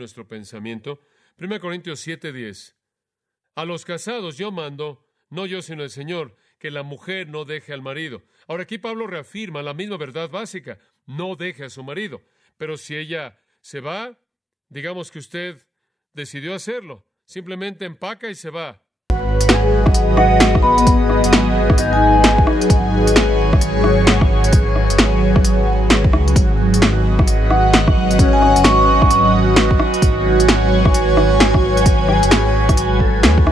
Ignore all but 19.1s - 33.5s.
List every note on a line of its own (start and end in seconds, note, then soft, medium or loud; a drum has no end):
19.10 21.22 G#1 loud
19.10 33.51 F#3 medium
19.10 20.67 F#4 medium
19.10 26.36 B4 medium
19.10 26.35 F#5 medium
19.19 27.96 G#4 medium
19.41 closed hi-hat medium
19.48 21.19 G#4 medium
19.48 snare loud
19.48 closed hi-hat medium
19.54 23.12 D#5 medium
19.86 kick loud
19.86 cross-stick medium
19.94 closed hi-hat medium
20.17 21.88 F#4 medium
20.17 20.42 F#5 medium
20.17 cross-stick medium
20.40 snare loud
20.40 closed hi-hat medium
20.55 kick loud
20.55 cross-stick medium
20.63 22.34 B3 medium
20.63 20.87 B5 medium
20.78 closed hi-hat soft
20.87 kick loud
20.87 closed hi-hat medium
21.10 cross-stick soft
21.24 21.32 F#1 loud
21.24 closed hi-hat medium
21.32 22.46 G#1 medium
21.32 snare loud
21.32 closed hi-hat medium
21.70 kick loud
21.70 cross-stick medium
21.78 23.49 D#4 medium
21.78 closed hi-hat medium
21.93 22.38 G#5 medium
22.24 snare loud
22.24 closed hi-hat medium
22.38 kick loud
22.47 cross-stick medium
22.62 closed hi-hat soft
22.70 24.88 G#1 loud
22.70 kick loud
22.70 closed hi-hat medium
23.00 26.37 C#5 medium
23.07 closed hi-hat medium
23.16 snare loud
23.16 closed hi-hat medium
23.53 kick loud
23.53 cross-stick medium
23.61 closed hi-hat medium
23.84 cross-stick medium
24.07 snare loud
24.07 closed hi-hat medium
24.21 kick loud
24.21 cross-stick medium
24.44 closed hi-hat soft
24.53 kick loud
24.53 closed hi-hat medium
24.76 cross-stick soft
24.90 24.98 F#1 medium
24.90 closed hi-hat medium
24.98 26.12 G#1 medium
24.98 snare loud
24.98 closed hi-hat medium
25.36 kick loud
25.36 cross-stick medium
25.45 closed hi-hat medium
25.90 snare loud
25.90 closed hi-hat medium
26.04 kick loud
26.13 26.35 C#2 medium
26.13 cross-stick medium
26.28 closed hi-hat soft
26.36 28.55 G#1 loud
26.36 33.51 F#4 medium
26.36 kick loud
26.36 closed hi-hat medium
26.52 33.51 F#4 medium
26.74 33.51 B4 medium
26.74 closed hi-hat medium
26.80 30.04 D#5 medium
26.80 snare loud
26.80 closed hi-hat medium
27.13 30.18 F#5 loud
27.19 kick loud
27.19 cross-stick medium
27.28 closed hi-hat medium
27.50 27.75 F#5 medium
27.50 cross-stick medium
27.74 snare loud
27.74 closed hi-hat medium
27.88 kick loud
27.88 cross-stick medium
28.11 closed hi-hat soft
28.19 29.90 C#4 medium
28.19 kick loud
28.19 closed hi-hat medium
28.33 28.57 G#5 medium
28.42 cross-stick soft
28.56 28.64 F#1 loud
28.56 closed hi-hat medium
28.64 29.78 G#1 medium
28.64 29.30 C#6 loud
28.64 snare loud
28.64 closed hi-hat medium
29.02 kick loud
29.02 cross-stick medium
29.11 closed hi-hat medium
29.56 snare loud
29.56 closed hi-hat medium
29.71 kick loud
29.80 cross-stick medium
29.93 33.51 C#5 medium
29.93 closed hi-hat soft
30.02 32.21 G#1 loud
30.02 33.51 G#5 medium
30.02 kick loud
30.02 closed hi-hat medium
30.40 closed hi-hat medium
30.48 snare loud
30.48 closed hi-hat medium
30.85 kick loud
30.85 cross-stick medium
30.94 closed hi-hat medium
31.17 cross-stick medium
31.40 snare loud
31.40 closed hi-hat medium
31.54 kick loud
31.54 cross-stick medium
31.77 closed hi-hat soft
31.86 kick loud
31.86 closed hi-hat medium
32.08 33.51 G#4 medium
32.08 cross-stick soft
32.23 32.31 F#1 loud
32.23 closed hi-hat medium
32.31 33.25 G#1 medium
32.31 snare loud
32.31 closed hi-hat medium
32.69 kick loud
32.69 cross-stick medium
32.69 closed hi-hat soft
32.77 closed hi-hat medium
33.00 33.51 A4 soft
33.00 kick medium
33.23 33.51 D#2 medium
33.23 snare loud
33.23 closed hi-hat medium
33.38 kick loud
33.47 cross-stick medium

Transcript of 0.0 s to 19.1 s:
nuestro pensamiento. 1 Corintios 7:10. A los casados yo mando, no yo sino el Señor, que la mujer no deje al marido. Ahora aquí Pablo reafirma la misma verdad básica, no deje a su marido. Pero si ella se va, digamos que usted decidió hacerlo, simplemente empaca y se va.